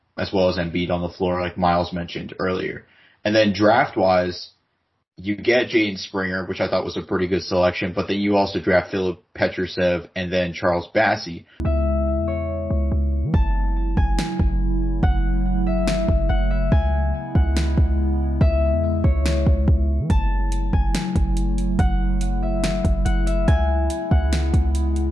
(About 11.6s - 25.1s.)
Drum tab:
HH |--------|--------|--------|--------|
SD |--------|----o---|----o---|----o---|
BD |--------|o--o-o--|o----o--|o--o-o--|

HH |--------|x-x-xxxx|x-x-xxxx|x-x-xxxx|
SD |----o---|----o---|----o---|----o---|
BD |o--o-oo-|o--o-o--|o----o--|o--o-o--|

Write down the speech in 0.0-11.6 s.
as well as Embiid on the floor, like Miles mentioned earlier. And then draft wise, you get Jaden Springer, which I thought was a pretty good selection, but then you also draft Filip Petrusev and then Charles Bassey,